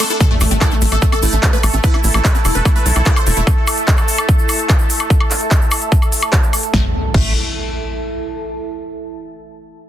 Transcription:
Already playing: A3 D4
0.00 A3 A4, open hi-hat, ride, high woodblock, shaker
0.10 E4 A4, closed hi-hat, shaker
0.20 A3 E4 A4, kick, closed hi-hat, impact, shaker
0.31 A3 A4
0.41 A1 A3, open hi-hat, high woodblock, shaker
0.51 A1 A3 C4, closed hi-hat, shaker
0.61 E4 A4 E5, kick, clap, closed hi-hat, high woodblock, shaker
0.71 A3 B3 A5, shaker
0.81 A1 A3, open hi-hat, shaker
0.92 A1 A3 A4, closed hi-hat, high woodblock, shaker
1.02 A3, kick, closed hi-hat, shaker
1.12 C4 A4, high woodblock, shaker
1.22 A1 A3 E4, open hi-hat, shaker
1.33 A1 A3 B3, closed hi-hat, shaker
1.43 A3, kick, clap, closed hi-hat, high woodblock, shaker
1.53 A3 B4, shaker
1.63 A1 A3, open hi-hat, high woodblock, shaker
1.73 A1 A3 C4, closed hi-hat, shaker
1.83 E4 B4, kick, closed hi-hat, shaker
1.94 B3 E4, high woodblock
2.04 A1 A3 E4, open hi-hat, shaker
2.14 A1 A3 E4, closed hi-hat, high woodblock, shaker
2.25 A3 B4, kick, clap, closed hi-hat, shaker
2.35 C4 E4, shaker
2.45 E1 E4, open hi-hat, high woodblock, shaker
2.55 E1 B3 B4, closed hi-hat, shaker
2.65 A3 E4, kick, closed hi-hat, high woodblock, shaker
2.76 A3 B4, shaker
2.86 B1 A3 E4, open hi-hat, shaker
2.96 B1 C4 E4, closed hi-hat, high woodblock, shaker
3.05 E4, kick, clap, closed hi-hat, shaker
3.16 B3 C5, high woodblock, shaker
3.27 E1 A3 E4, open hi-hat, shaker
3.37 E1 A3 E4, closed hi-hat, shaker
3.47 kick, closed hi-hat, high woodblock, shaker
3.67 open hi-hat, high woodblock, shaker
3.77 closed hi-hat, shaker
3.88 kick, clap, closed hi-hat, shaker
3.97 high woodblock, shaker
4.08 open hi-hat, shaker
4.18 closed hi-hat, high woodblock, shaker
4.29 kick, closed hi-hat, shaker
4.39 shaker
4.49 open hi-hat, high woodblock, shaker
4.59 closed hi-hat, shaker
4.69 kick, clap, closed hi-hat, high woodblock, shaker
4.79 shaker
4.90 open hi-hat, shaker
5.00 closed hi-hat, high woodblock, shaker
5.10 kick, closed hi-hat, shaker
5.20 high woodblock
5.31 clap, open hi-hat, shaker
5.41 closed hi-hat, shaker
5.51 kick, clap, closed hi-hat, high woodblock, shaker
5.62 shaker
5.71 open hi-hat, high woodblock, shaker
5.81 closed hi-hat, shaker
5.92 kick, closed hi-hat, shaker
6.02 high woodblock, shaker
6.12 open hi-hat, shaker
6.23 high woodblock, shaker
6.33 kick, clap, closed hi-hat, shaker
6.43 shaker
6.53 open hi-hat, high woodblock, shaker
6.63 closed hi-hat, shaker
6.74 A1 A3 E4, kick, snare, impact
6.80 A4
6.86 E5
6.92 A5
7.14 A1 A3, kick, crash

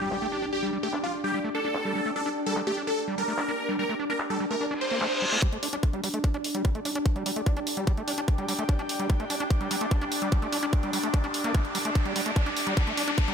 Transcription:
Already playing: D4 G4 D5 G5, impact
0.01 G3
0.12 G3, clap
0.22 A3
0.32 D4
0.42 D4
0.53 G4
0.63 G3
0.73 G3
0.83 A3 G4
0.93 D4, clap
1.04 D4 F4
1.24 G3 G4
1.34 G3
1.44 A3
1.55 D4 A4
1.65 D4
1.75 clap
1.85 G3
1.95 G3
2.06 A3
2.16 D4 A4
2.26 D4
2.46 G3 A4
2.57 G3, clap
2.67 A3 G4
2.77 D4
2.87 D4 A4
3.08 G3
3.18 G3 A#4
3.28 A3
3.38 D4, clap
3.48 D4
3.69 G3
3.79 G3 A#4
3.89 A3
3.99 D4
4.10 D4 A#4
4.20 clap
4.30 G3 A4
4.40 G3
4.50 A3 A#4
4.61 D4, reverse cymbal
4.71 D4
4.81 C5
4.91 A#3
5.01 A3, clap
5.22 G3
5.32 A3
5.42 G3 D4, kick, closed hi-hat, riser
5.53 A3, closed hi-hat
5.63 D4, open hi-hat
5.73 D4, closed hi-hat
5.83 kick, closed hi-hat
5.93 G3 G4, closed hi-hat
6.04 G3, open hi-hat
6.14 A3, closed hi-hat
6.20 D4 D5, kick, closed hi-hat
6.34 D4, closed hi-hat
6.44 open hi-hat
6.55 G3, closed hi-hat
6.65 G3, kick, closed hi-hat
6.75 A3, closed hi-hat
6.85 D4, open hi-hat
6.95 D4 G5, closed hi-hat
7.06 kick, closed hi-hat
7.16 G3, closed hi-hat
7.26 G3, open hi-hat
7.36 A3, closed hi-hat
7.46 D4, kick, closed hi-hat
7.57 D4, closed hi-hat
7.67 open hi-hat
7.77 G3, closed hi-hat
7.87 G3, kick, closed hi-hat
7.97 A3, closed hi-hat
8.08 D4, open hi-hat
8.18 D4, closed hi-hat
8.28 kick, closed hi-hat
8.38 G3, closed hi-hat
8.48 G3, open hi-hat
8.59 A3, closed hi-hat
8.69 D4, kick, closed hi-hat
8.79 D4, closed hi-hat
8.89 open hi-hat
8.99 G3, closed hi-hat
9.10 G3, kick, closed hi-hat
9.20 A3, closed hi-hat
9.30 D4, open hi-hat
9.40 D4, closed hi-hat
9.50 kick, closed hi-hat
9.61 G3, closed hi-hat
9.71 G3, open hi-hat
9.81 A3, closed hi-hat
9.91 D4, kick, closed hi-hat
10.01 D4, closed hi-hat
10.12 open hi-hat
10.22 G3, closed hi-hat
10.32 G3, kick, closed hi-hat
10.42 A3, closed hi-hat
10.52 D4, open hi-hat
10.63 D4, closed hi-hat
10.73 kick, closed hi-hat
10.83 G3, closed hi-hat
10.93 G3, open hi-hat
11.03 A3, closed hi-hat
11.14 D4, kick, closed hi-hat
11.24 D4, closed hi-hat
11.34 open hi-hat
11.44 A#3, closed hi-hat
11.55 A3, kick, closed hi-hat
11.65 closed hi-hat
11.75 G3, open hi-hat
11.85 A3, closed hi-hat
11.95 kick, closed hi-hat
12.06 G3, closed hi-hat
12.16 G3, open hi-hat
12.26 A3, closed hi-hat
12.36 D4, kick, closed hi-hat
12.46 D4, closed hi-hat
12.57 open hi-hat
12.67 G3, closed hi-hat
12.77 G3, kick, closed hi-hat
12.87 A3, closed hi-hat
12.97 D4, open hi-hat
13.08 D4, closed hi-hat
13.18 kick, closed hi-hat
13.28 G3, closed hi-hat

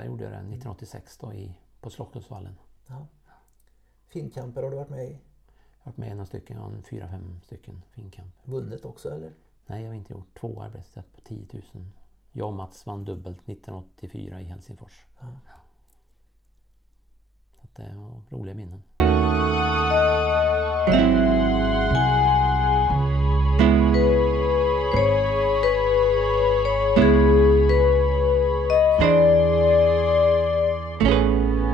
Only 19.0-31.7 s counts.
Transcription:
Already playing: D#2 D#3 A3 C#4 F#4 A4 F#5 C#6 D#6
19.90 D#5
20.87 G#1 F#3 G#4 F#5 C6
20.92 C4 E5
20.99 E4
21.90 C2
21.95 G#5
22.90 C#2 C#5 B5
23.59 G#3 B3 E4
23.94 B4
24.92 G#1 C5
24.97 C#5
25.63 B4
26.65 C#5
26.96 C#2 G#3 B3 E4
27.02 G#4
27.69 B4
28.70 D#5
28.98 E2 E3 D4 G#4 C5 D5 C6
29.04 D5
31.00 A1 A3 B3 C#4
31.05 C#4 G#4
31.12 B4

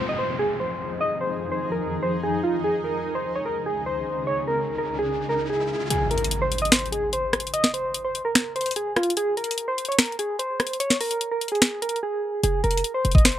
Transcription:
Already playing: F2 F3 D#4 G#4, downlifter
0.09 D#5
0.19 C5
0.39 G#4
0.60 C5
1.01 D#5
1.21 C5
1.52 C5
1.72 A#4
2.03 C5
2.23 G#4
2.43 F4
2.64 C#2 C#3 G#4, riser
2.84 A#4
3.15 C5
3.35 C#5
3.46 A#4
3.66 G#4
3.86 C5
4.27 C#5
4.47 A#4
4.78 A#4
4.99 G#4
5.29 A#4
5.50 G#4
5.90 G#4, closed hi-hat, impact
6.11 A#4, closed hi-hat
6.18 closed hi-hat
6.24 closed hi-hat
6.31 closed hi-hat
6.42 C5
6.52 closed hi-hat
6.58 D#5, closed hi-hat
6.65 closed hi-hat
6.72 C5, finger snap, snare, closed hi-hat
6.79 closed hi-hat
6.86 closed hi-hat
6.92 G#4, closed hi-hat
7.13 C5, closed hi-hat
7.33 cross-stick, closed hi-hat
7.40 closed hi-hat
7.47 closed hi-hat
7.54 D#5, closed hi-hat
7.64 snare
7.74 C5, closed hi-hat
7.94 closed hi-hat
8.05 C5
8.15 closed hi-hat
8.25 A#4
8.35 finger snap, snare, closed hi-hat
8.56 C5, closed hi-hat
8.61 closed hi-hat
8.66 closed hi-hat
8.71 closed hi-hat
8.76 G#4, closed hi-hat
8.96 F4, cross-stick, closed hi-hat
9.03 closed hi-hat
9.10 closed hi-hat
9.17 G#4, closed hi-hat
9.37 A#4, closed hi-hat
9.44 closed hi-hat
9.51 closed hi-hat
9.58 closed hi-hat
9.68 C5
9.78 closed hi-hat
9.85 C#5, closed hi-hat
9.92 closed hi-hat
9.98 A#4, finger snap, snare, closed hi-hat
10.06 closed hi-hat
10.12 closed hi-hat
10.19 G#4, closed hi-hat
10.39 C5, closed hi-hat
10.60 cross-stick, closed hi-hat
10.67 closed hi-hat
10.73 closed hi-hat
10.80 C#5, closed hi-hat
10.90 snare
11.01 A#4, closed hi-hat, open hi-hat
11.11 closed hi-hat
11.21 closed hi-hat
11.31 A#4
11.41 closed hi-hat
11.48 G#4, closed hi-hat
11.55 closed hi-hat
11.62 finger snap, snare, closed hi-hat
11.82 A#4, closed hi-hat
11.89 closed hi-hat
11.96 closed hi-hat
12.03 G#4
12.43 F1 G#4, closed hi-hat
12.64 F1 A#4, closed hi-hat
12.71 closed hi-hat
12.77 closed hi-hat
12.84 closed hi-hat
12.94 C5
13.05 F1, closed hi-hat
13.12 D#5, kick, closed hi-hat
13.18 closed hi-hat
13.25 C5, finger snap, snare, closed hi-hat
13.32 closed hi-hat

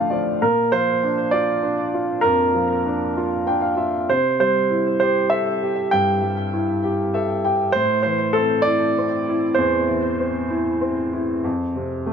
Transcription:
Already playing: A1 A2 D3 F3 A3 F5
0.10 F3 D5
0.41 A#2 A#4
0.72 F3 C5
1.03 D4
1.31 F4 D5
1.63 D4
1.94 F4
2.21 F2 A#4
2.54 F3
2.86 D4
3.17 F4
3.47 D4 G5
3.61 F5
3.76 F4 E5
4.09 C3 C5
4.40 G3 C5
4.71 E4
5.00 G4 C5
5.30 A4 E5
5.63 G4
5.91 G2 G5
6.23 G3
6.53 E4
6.84 G4
7.14 A4 E5
7.44 G4 G5
7.72 A2 C5
8.03 E3 C5
8.33 C4 A4
8.62 D5
8.67 E4
8.98 C4
9.29 E4
9.55 E2 C5
9.89 E3
10.20 C4
10.51 E4
10.81 C4
11.13 E4
11.44 F2
11.75 C3
12.06 A3

